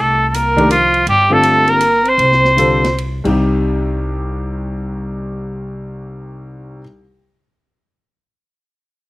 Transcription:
Already playing: upright bass C2
0.00 trombone A3, trumpet A4
0.29 trombone A3, trumpet A4
0.34 trombone A#3, trumpet A#4, hi-hat pedal, ride
0.56 grand piano D#3 A3 D4 G4 A#4, kick, ride
0.71 trombone F3, trumpet F4, hi-hat pedal, ride
0.94 ride
1.07 upright bass G1, trombone G3, trumpet G4, ride
1.30 grand piano D3 G3 C4 F4 A4, trombone A3, trumpet A4
1.43 hi-hat pedal, ride
1.67 trombone A#3, trumpet A#4, ride
1.81 hi-hat pedal, ride
2.05 trombone C4, trumpet C5, ride
2.18 upright bass C2, ride
2.32 snare
2.45 snare
2.57 grand piano D3 G3 C4 F4 A4, hi-hat pedal, ride
2.84 snare, ride
2.98 ride
3.24 grand piano C2 C3 G3 D#4 G4, upright bass C2, kick, crash

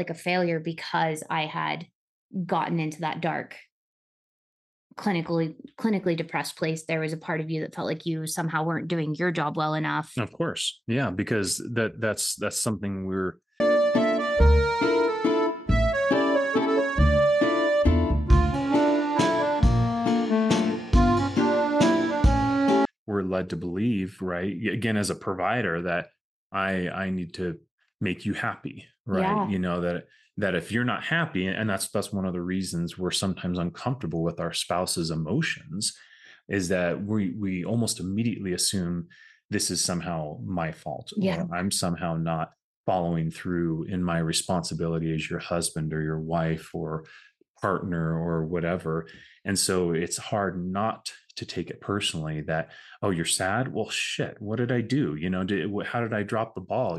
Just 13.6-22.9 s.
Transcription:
Already playing: hollow-body jazz guitar A#3 D4 F4 A4, accordion D5
13.95 hollow-body jazz guitar A#3 D4 F4 A4, accordion E5
14.18 accordion D5
14.40 upright bass D2, accordion A#4
14.81 hollow-body jazz guitar D4 E4 F4 A4
15.07 accordion A4
15.25 hollow-body jazz guitar D4 E4 F4 A4
15.69 upright bass A1, accordion E5
15.93 accordion C#5
16.11 hollow-body jazz guitar C#4 E4 G4 A4, accordion D5
16.35 accordion C#5
16.54 hollow-body jazz guitar C#4 E4 G4 A4, accordion A4
16.59 accordion A4
16.67 accordion A4
16.77 accordion C#5
16.98 upright bass D2, accordion D5
17.41 hollow-body jazz guitar D4 E4 F4 A4
17.85 upright bass E2, hollow-body jazz guitar D4 E4 F4 A4
18.10 upright bass D2
18.28 upright bass D2, accordion F4, kick, ride
18.52 accordion C#4, ride
18.70 accordion D4, hollow-body jazz guitar D4
18.74 hollow-body jazz guitar E4 F4 A4, ride
19.15 hollow-body jazz guitar D4, accordion E4, snare, ride
19.19 hollow-body jazz guitar E4 F4 A4
19.38 accordion D4
19.60 upright bass A#1, accordion A#3, kick, ride
20.06 hollow-body jazz guitar A#3 D4 F4 A4, ride
20.30 accordion A3
20.50 hollow-body jazz guitar A#3 D4 F4 A4, snare, ride
20.93 upright bass G1, accordion F4, kick, ride
21.16 accordion C#4, ride
21.36 hollow-body jazz guitar A#3 D4 F4 G4, accordion D4, ride
21.80 hollow-body jazz guitar A#3 D4 F4 G4, accordion E4, snare, ride
22.09 accordion D4
22.24 upright bass A1, accordion C#4, kick, ride
22.68 hollow-body jazz guitar A3 C#4 E4 G4, ride

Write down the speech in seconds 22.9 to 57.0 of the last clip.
we're led to believe right again as a provider that i i need to make you happy right yeah. you know that that if you're not happy and that's that's one of the reasons we're sometimes uncomfortable with our spouse's emotions is that we we almost immediately assume this is somehow my fault yeah. i'm somehow not following through in my responsibility as your husband or your wife or partner or whatever. And so it's hard not to take it personally that, oh, you're sad. Well, shit, what did I do? You know, did, how did I drop the ball?